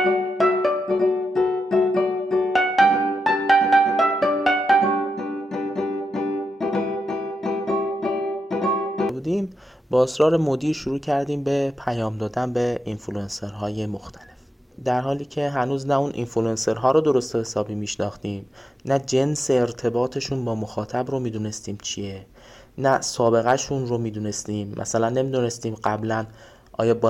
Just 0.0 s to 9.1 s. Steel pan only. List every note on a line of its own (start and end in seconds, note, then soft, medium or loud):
0.00 0.42 F#5 medium
0.40 0.65 E5 medium
0.65 1.32 D5 medium
2.55 2.77 F#5 medium
2.78 3.28 G5 medium
3.26 3.51 A5 medium
3.49 3.71 G5 medium
3.73 3.98 G5 medium
3.99 4.23 E5 medium
4.22 4.47 D5 medium
4.46 4.71 F#5 medium
4.69 5.61 G5 medium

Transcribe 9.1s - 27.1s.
بودیم. با اصرار مدیر شروع کردیم به پیام دادن به اینفلوئنسرهای مختلف. در حالی که هنوز نه اون اینفلوئنسرها رو درست حسابی میشناختیم نه جنس ارتباطشون با مخاطب رو می‌دونستیم چیه نه سابقهشون رو می‌دونستیم. مثلا نمی‌دونستیم قبلا آیا با